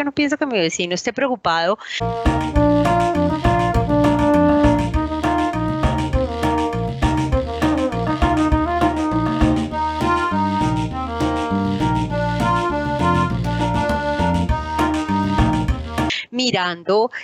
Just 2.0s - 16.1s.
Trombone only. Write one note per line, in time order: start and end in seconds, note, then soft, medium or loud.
2.00 2.36 A#3 medium
2.54 2.82 D4 medium
2.84 3.15 F4 medium
3.14 3.28 D4 medium
3.29 3.36 D#4 medium
3.44 3.72 F4 medium
3.74 3.81 A#3 medium
3.88 4.16 D4 medium
4.18 4.74 D4 medium
4.94 5.08 D#4 medium
5.08 5.22 D#4 medium
5.23 5.51 F4 medium
5.53 5.95 D#4 medium
6.13 6.29 C4 medium
6.28 6.90 A#3 medium
7.32 7.39 C4 medium
7.47 7.61 A#3 medium
7.62 7.78 D#4 medium
7.77 7.93 C4 medium
7.91 8.06 A#3 medium
8.07 8.14 D#4 medium
8.21 8.36 F4 medium
8.37 8.51 D#4 medium
8.51 8.68 D#4 medium
8.66 8.80 F4 medium
8.81 8.88 F4 medium
8.97 9.52 D#4 medium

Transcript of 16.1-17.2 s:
mirando